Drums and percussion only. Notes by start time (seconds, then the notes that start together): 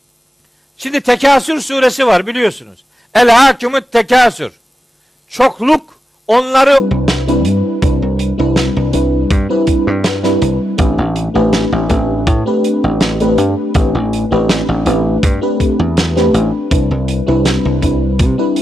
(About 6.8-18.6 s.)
7.08 snare, closed hi-hat
7.28 closed hi-hat
7.45 closed hi-hat
7.82 kick, closed hi-hat
8.19 closed hi-hat
8.56 snare, closed hi-hat
8.93 closed hi-hat
9.30 kick, closed hi-hat
9.67 kick, closed hi-hat
10.04 snare, closed hi-hat
10.23 snare, closed hi-hat
10.42 closed hi-hat
10.78 kick, closed hi-hat
11.16 closed hi-hat
11.53 snare, closed hi-hat
11.89 kick, closed hi-hat
12.27 kick, closed hi-hat
12.64 closed hi-hat
13.01 snare, closed hi-hat
13.20 closed hi-hat
13.38 closed hi-hat
13.74 kick, closed hi-hat
14.13 closed hi-hat
14.49 snare, closed hi-hat
14.86 closed hi-hat
15.23 kick, closed hi-hat
15.60 kick, closed hi-hat
15.97 snare, closed hi-hat
16.17 snare, closed hi-hat
16.34 closed hi-hat
16.71 kick, closed hi-hat
17.08 closed hi-hat
17.45 snare, closed hi-hat
17.82 kick, closed hi-hat
18.19 kick, closed hi-hat
18.56 closed hi-hat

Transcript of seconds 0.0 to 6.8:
Şimdi Tekasür suresi var biliyorsunuz. El hakimut tekasür. Çokluk onları